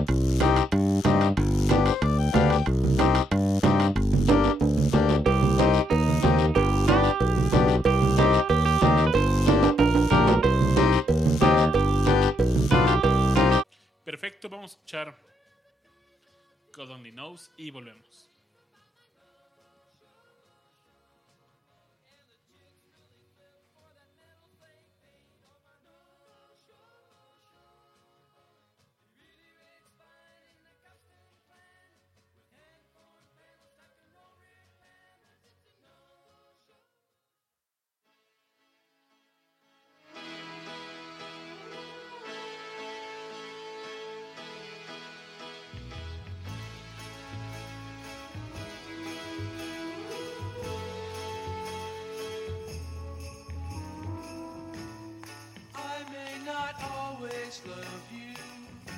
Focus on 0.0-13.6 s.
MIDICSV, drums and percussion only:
0, 0, Header, 1, 2, 480
1, 0, Start_track
1, 0, Key_signature, -3, "minor"
1, 0, Tempo, 323974
1, 116, Time_signature, 4, 2, 24, 8
1, 20206, End_track
2, 0, Start_track
2, 0, Title_t, "Drums"
2, 99, Note_on_c, 9, 74, 68
2, 124, Note_on_c, 9, 65, 64
2, 126, Note_on_c, 9, 63, 30
2, 247, Note_off_c, 9, 74, 0
2, 272, Note_off_c, 9, 65, 0
2, 274, Note_off_c, 9, 63, 0
2, 596, Note_on_c, 9, 65, 68
2, 599, Note_on_c, 9, 73, 71
2, 604, Note_on_c, 9, 63, 85
2, 745, Note_off_c, 9, 65, 0
2, 747, Note_off_c, 9, 73, 0
2, 752, Note_off_c, 9, 63, 0
2, 835, Note_on_c, 9, 65, 62
2, 835, Note_on_c, 9, 73, 65
2, 984, Note_off_c, 9, 65, 0
2, 984, Note_off_c, 9, 73, 0
2, 1059, Note_on_c, 9, 74, 65
2, 1069, Note_on_c, 9, 65, 68
2, 1082, Note_on_c, 9, 63, 35
2, 1207, Note_off_c, 9, 74, 0
2, 1217, Note_off_c, 9, 65, 0
2, 1230, Note_off_c, 9, 63, 0
2, 1552, Note_on_c, 9, 65, 61
2, 1552, Note_on_c, 9, 66, 73
2, 1553, Note_on_c, 9, 73, 64
2, 1561, Note_on_c, 9, 63, 69
2, 1700, Note_off_c, 9, 65, 0
2, 1700, Note_off_c, 9, 66, 0
2, 1701, Note_off_c, 9, 73, 0
2, 1709, Note_off_c, 9, 63, 0
2, 1793, Note_on_c, 9, 65, 58
2, 1797, Note_on_c, 9, 73, 60
2, 1941, Note_off_c, 9, 65, 0
2, 1945, Note_off_c, 9, 73, 0
2, 2030, Note_on_c, 9, 65, 59
2, 2033, Note_on_c, 9, 74, 74
2, 2049, Note_on_c, 9, 63, 36
2, 2179, Note_off_c, 9, 65, 0
2, 2181, Note_off_c, 9, 74, 0
2, 2198, Note_off_c, 9, 63, 0
2, 2506, Note_on_c, 9, 65, 63
2, 2507, Note_on_c, 9, 73, 69
2, 2531, Note_on_c, 9, 63, 85
2, 2654, Note_off_c, 9, 65, 0
2, 2656, Note_off_c, 9, 73, 0
2, 2679, Note_off_c, 9, 63, 0
2, 2751, Note_on_c, 9, 65, 64
2, 2762, Note_on_c, 9, 73, 71
2, 2899, Note_off_c, 9, 65, 0
2, 2911, Note_off_c, 9, 73, 0
2, 2991, Note_on_c, 9, 65, 72
2, 3013, Note_on_c, 9, 63, 34
2, 3014, Note_on_c, 9, 74, 66
2, 3139, Note_off_c, 9, 65, 0
2, 3161, Note_off_c, 9, 63, 0
2, 3162, Note_off_c, 9, 74, 0
2, 3467, Note_on_c, 9, 65, 68
2, 3467, Note_on_c, 9, 66, 71
2, 3491, Note_on_c, 9, 73, 60
2, 3494, Note_on_c, 9, 63, 79
2, 3615, Note_off_c, 9, 65, 0
2, 3615, Note_off_c, 9, 66, 0
2, 3639, Note_off_c, 9, 73, 0
2, 3642, Note_off_c, 9, 63, 0
2, 3707, Note_on_c, 9, 65, 63
2, 3740, Note_on_c, 9, 73, 59
2, 3855, Note_off_c, 9, 65, 0
2, 3888, Note_off_c, 9, 73, 0
2, 3942, Note_on_c, 9, 65, 62
2, 3961, Note_on_c, 9, 74, 62
2, 3969, Note_on_c, 9, 63, 36
2, 4090, Note_off_c, 9, 65, 0
2, 4109, Note_off_c, 9, 74, 0
2, 4117, Note_off_c, 9, 63, 0
2, 4206, Note_on_c, 9, 63, 70
2, 4354, Note_off_c, 9, 63, 0
2, 4430, Note_on_c, 9, 65, 73
2, 4434, Note_on_c, 9, 63, 85
2, 4442, Note_on_c, 9, 73, 65
2, 4578, Note_off_c, 9, 65, 0
2, 4582, Note_off_c, 9, 63, 0
2, 4590, Note_off_c, 9, 73, 0
2, 4666, Note_on_c, 9, 65, 72
2, 4667, Note_on_c, 9, 73, 71
2, 4814, Note_off_c, 9, 65, 0
2, 4815, Note_off_c, 9, 73, 0
2, 4908, Note_on_c, 9, 74, 68
2, 4912, Note_on_c, 9, 65, 74
2, 4921, Note_on_c, 9, 63, 33
2, 5056, Note_off_c, 9, 74, 0
2, 5061, Note_off_c, 9, 65, 0
2, 5069, Note_off_c, 9, 63, 0
2, 5385, Note_on_c, 9, 65, 63
2, 5385, Note_on_c, 9, 66, 71
2, 5393, Note_on_c, 9, 73, 62
2, 5403, Note_on_c, 9, 63, 69
2, 5533, Note_off_c, 9, 65, 0
2, 5533, Note_off_c, 9, 66, 0
2, 5541, Note_off_c, 9, 73, 0
2, 5551, Note_off_c, 9, 63, 0
2, 5627, Note_on_c, 9, 65, 64
2, 5637, Note_on_c, 9, 73, 66
2, 5775, Note_off_c, 9, 65, 0
2, 5785, Note_off_c, 9, 73, 0
2, 5864, Note_on_c, 9, 74, 67
2, 5868, Note_on_c, 9, 65, 57
2, 5883, Note_on_c, 9, 63, 35
2, 6012, Note_off_c, 9, 74, 0
2, 6017, Note_off_c, 9, 65, 0
2, 6032, Note_off_c, 9, 63, 0
2, 6123, Note_on_c, 9, 63, 73
2, 6271, Note_off_c, 9, 63, 0
2, 6332, Note_on_c, 9, 73, 68
2, 6349, Note_on_c, 9, 65, 94
2, 6361, Note_on_c, 9, 63, 90
2, 6480, Note_off_c, 9, 73, 0
2, 6497, Note_off_c, 9, 65, 0
2, 6509, Note_off_c, 9, 63, 0
2, 6576, Note_on_c, 9, 73, 59
2, 6594, Note_on_c, 9, 65, 67
2, 6724, Note_off_c, 9, 73, 0
2, 6742, Note_off_c, 9, 65, 0
2, 6812, Note_on_c, 9, 74, 64
2, 6829, Note_on_c, 9, 65, 66
2, 6841, Note_on_c, 9, 63, 35
2, 6960, Note_off_c, 9, 74, 0
2, 6977, Note_off_c, 9, 65, 0
2, 6989, Note_off_c, 9, 63, 0
2, 7079, Note_on_c, 9, 63, 66
2, 7227, Note_off_c, 9, 63, 0
2, 7303, Note_on_c, 9, 73, 55
2, 7308, Note_on_c, 9, 66, 66
2, 7316, Note_on_c, 9, 63, 64
2, 7452, Note_off_c, 9, 73, 0
2, 7456, Note_off_c, 9, 66, 0
2, 7464, Note_off_c, 9, 63, 0
2, 7540, Note_on_c, 9, 73, 63
2, 7560, Note_on_c, 9, 66, 65
2, 7688, Note_off_c, 9, 73, 0
2, 7708, Note_off_c, 9, 66, 0
2, 7793, Note_on_c, 9, 74, 67
2, 7794, Note_on_c, 9, 56, 93
2, 7801, Note_on_c, 9, 63, 33
2, 7942, Note_off_c, 9, 56, 0
2, 7942, Note_off_c, 9, 74, 0
2, 7949, Note_off_c, 9, 63, 0
2, 8041, Note_on_c, 9, 63, 71
2, 8189, Note_off_c, 9, 63, 0
2, 8271, Note_on_c, 9, 73, 72
2, 8288, Note_on_c, 9, 63, 90
2, 8419, Note_off_c, 9, 73, 0
2, 8436, Note_off_c, 9, 63, 0
2, 8500, Note_on_c, 9, 73, 71
2, 8649, Note_off_c, 9, 73, 0
2, 8750, Note_on_c, 9, 74, 72
2, 8755, Note_on_c, 9, 56, 89
2, 8766, Note_on_c, 9, 63, 37
2, 8898, Note_off_c, 9, 74, 0
2, 8903, Note_off_c, 9, 56, 0
2, 8914, Note_off_c, 9, 63, 0
2, 9016, Note_on_c, 9, 63, 61
2, 9164, Note_off_c, 9, 63, 0
2, 9223, Note_on_c, 9, 73, 62
2, 9234, Note_on_c, 9, 66, 73
2, 9256, Note_on_c, 9, 63, 80
2, 9371, Note_off_c, 9, 73, 0
2, 9382, Note_off_c, 9, 66, 0
2, 9405, Note_off_c, 9, 63, 0
2, 9459, Note_on_c, 9, 73, 61
2, 9607, Note_off_c, 9, 73, 0
2, 9708, Note_on_c, 9, 74, 64
2, 9718, Note_on_c, 9, 56, 90
2, 9736, Note_on_c, 9, 63, 30
2, 9856, Note_off_c, 9, 74, 0
2, 9866, Note_off_c, 9, 56, 0
2, 9884, Note_off_c, 9, 63, 0
2, 10193, Note_on_c, 9, 73, 67
2, 10200, Note_on_c, 9, 63, 90
2, 10341, Note_off_c, 9, 73, 0
2, 10348, Note_off_c, 9, 63, 0
2, 10426, Note_on_c, 9, 73, 66
2, 10574, Note_off_c, 9, 73, 0
2, 10673, Note_on_c, 9, 74, 75
2, 10674, Note_on_c, 9, 56, 85
2, 10682, Note_on_c, 9, 63, 36
2, 10821, Note_off_c, 9, 74, 0
2, 10822, Note_off_c, 9, 56, 0
2, 10830, Note_off_c, 9, 63, 0
2, 10925, Note_on_c, 9, 63, 62
2, 11073, Note_off_c, 9, 63, 0
2, 11148, Note_on_c, 9, 66, 75
2, 11157, Note_on_c, 9, 73, 64
2, 11159, Note_on_c, 9, 63, 83
2, 11159, Note_on_c, 9, 64, 72
2, 11297, Note_off_c, 9, 66, 0
2, 11305, Note_off_c, 9, 73, 0
2, 11307, Note_off_c, 9, 63, 0
2, 11307, Note_off_c, 9, 64, 0
2, 11380, Note_on_c, 9, 73, 64
2, 11528, Note_off_c, 9, 73, 0
2, 11616, Note_on_c, 9, 74, 75
2, 11632, Note_on_c, 9, 56, 103
2, 11649, Note_on_c, 9, 63, 37
2, 11765, Note_off_c, 9, 74, 0
2, 11781, Note_off_c, 9, 56, 0
2, 11797, Note_off_c, 9, 63, 0
2, 11887, Note_on_c, 9, 63, 72
2, 12035, Note_off_c, 9, 63, 0
2, 12108, Note_on_c, 9, 73, 70
2, 12128, Note_on_c, 9, 63, 95
2, 12256, Note_off_c, 9, 73, 0
2, 12276, Note_off_c, 9, 63, 0
2, 12344, Note_on_c, 9, 73, 68
2, 12492, Note_off_c, 9, 73, 0
2, 12578, Note_on_c, 9, 74, 66
2, 12588, Note_on_c, 9, 56, 95
2, 12609, Note_on_c, 9, 63, 32
2, 12726, Note_off_c, 9, 74, 0
2, 12736, Note_off_c, 9, 56, 0
2, 12757, Note_off_c, 9, 63, 0
2, 13060, Note_on_c, 9, 73, 64
2, 13064, Note_on_c, 9, 66, 76
2, 13085, Note_on_c, 9, 63, 74
2, 13208, Note_off_c, 9, 73, 0
2, 13212, Note_off_c, 9, 66, 0
2, 13234, Note_off_c, 9, 63, 0
2, 13299, Note_on_c, 9, 73, 58
2, 13447, Note_off_c, 9, 73, 0
2, 13522, Note_on_c, 9, 74, 72
2, 13538, Note_on_c, 9, 56, 97
2, 13561, Note_on_c, 9, 63, 35
2, 13670, Note_off_c, 9, 74, 0
2, 13686, Note_off_c, 9, 56, 0
2, 13710, Note_off_c, 9, 63, 0
2, 14014, Note_on_c, 9, 73, 70
2, 14046, Note_on_c, 9, 63, 100
2, 14162, Note_off_c, 9, 73, 0
2, 14194, Note_off_c, 9, 63, 0
2, 14264, Note_on_c, 9, 73, 66
2, 14265, Note_on_c, 9, 65, 97
2, 14412, Note_off_c, 9, 73, 0
2, 14413, Note_off_c, 9, 65, 0
2, 14492, Note_on_c, 9, 74, 68
2, 14500, Note_on_c, 9, 56, 77
2, 14500, Note_on_c, 9, 65, 93
2, 14521, Note_on_c, 9, 63, 37
2, 14640, Note_off_c, 9, 74, 0
2, 14648, Note_off_c, 9, 56, 0
2, 14648, Note_off_c, 9, 65, 0
2, 14669, Note_off_c, 9, 63, 0
2, 14739, Note_on_c, 9, 65, 80
2, 14887, Note_off_c, 9, 65, 0
2, 14978, Note_on_c, 9, 73, 61
2, 14991, Note_on_c, 9, 63, 69
2, 14991, Note_on_c, 9, 64, 73
2, 15126, Note_off_c, 9, 73, 0
2, 15139, Note_off_c, 9, 63, 0
2, 15139, Note_off_c, 9, 64, 0
2, 15220, Note_on_c, 9, 73, 65
2, 15225, Note_on_c, 9, 66, 98
2, 15368, Note_off_c, 9, 73, 0
2, 15373, Note_off_c, 9, 66, 0
2, 15465, Note_on_c, 9, 56, 94
2, 15469, Note_on_c, 9, 74, 68
2, 15483, Note_on_c, 9, 63, 35
2, 15613, Note_off_c, 9, 56, 0
2, 15617, Note_off_c, 9, 74, 0
2, 15631, Note_off_c, 9, 63, 0
2, 15722, Note_on_c, 9, 63, 69
2, 15870, Note_off_c, 9, 63, 0
2, 15945, Note_on_c, 9, 73, 64
2, 15957, Note_on_c, 9, 63, 97
2, 16093, Note_off_c, 9, 73, 0
2, 16105, Note_off_c, 9, 63, 0
2, 16187, Note_on_c, 9, 73, 65
2, 16335, Note_off_c, 9, 73, 0
2, 16417, Note_on_c, 9, 74, 71
2, 16421, Note_on_c, 9, 56, 93
2, 16442, Note_on_c, 9, 63, 39
2, 16565, Note_off_c, 9, 74, 0
2, 16569, Note_off_c, 9, 56, 0
2, 16590, Note_off_c, 9, 63, 0
2, 16680, Note_on_c, 9, 63, 71
2, 16828, Note_off_c, 9, 63, 0
2, 16911, Note_on_c, 9, 66, 73
2, 16916, Note_on_c, 9, 63, 80
2, 16916, Note_on_c, 9, 73, 66
2, 17059, Note_off_c, 9, 66, 0
2, 17064, Note_off_c, 9, 63, 0
2, 17065, Note_off_c, 9, 73, 0
2, 17149, Note_on_c, 9, 73, 71
2, 17297, Note_off_c, 9, 73, 0
2, 17383, Note_on_c, 9, 74, 71
2, 17395, Note_on_c, 9, 56, 94
2, 17407, Note_on_c, 9, 63, 33
2, 17531, Note_off_c, 9, 74, 0
2, 17544, Note_off_c, 9, 56, 0
2, 17555, Note_off_c, 9, 63, 0
2, 17856, Note_on_c, 9, 73, 69
2, 17882, Note_on_c, 9, 63, 85
2, 18005, Note_off_c, 9, 73, 0
2, 18030, Note_off_c, 9, 63, 0
2, 18101, Note_on_c, 9, 73, 72
2, 18249, Note_off_c, 9, 73, 0
2, 18353, Note_on_c, 9, 74, 71
2, 18366, Note_on_c, 9, 56, 86
2, 18376, Note_on_c, 9, 63, 36
2, 18501, Note_off_c, 9, 74, 0
2, 18514, Note_off_c, 9, 56, 0
2, 18524, Note_off_c, 9, 63, 0
2, 18605, Note_on_c, 9, 63, 65
2, 18753, Note_off_c, 9, 63, 0
2, 18829, Note_on_c, 9, 73, 58
2, 18847, Note_on_c, 9, 63, 75
2, 18847, Note_on_c, 9, 64, 80
2, 18977, Note_off_c, 9, 73, 0
2, 18995, Note_off_c, 9, 63, 0
2, 18995, Note_off_c, 9, 64, 0
2, 19066, Note_on_c, 9, 73, 72
2, 19214, Note_off_c, 9, 73, 0
2, 19311, Note_on_c, 9, 56, 96
2, 19323, Note_on_c, 9, 74, 73
2, 19326, Note_on_c, 9, 63, 33
2, 19459, Note_off_c, 9, 56, 0
2, 19471, Note_off_c, 9, 74, 0
2, 19474, Note_off_c, 9, 63, 0
2, 19787, Note_on_c, 9, 73, 75
2, 19806, Note_on_c, 9, 63, 89
2, 19935, Note_off_c, 9, 73, 0
2, 19954, Note_off_c, 9, 63, 0
2, 20030, Note_on_c, 9, 73, 77
2, 20179, Note_off_c, 9, 73, 0
2, 20206, End_track
0, 0, End_of_file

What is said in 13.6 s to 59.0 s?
Perfecto, vamos a escuchar God Only Knows y volvemos. Love you,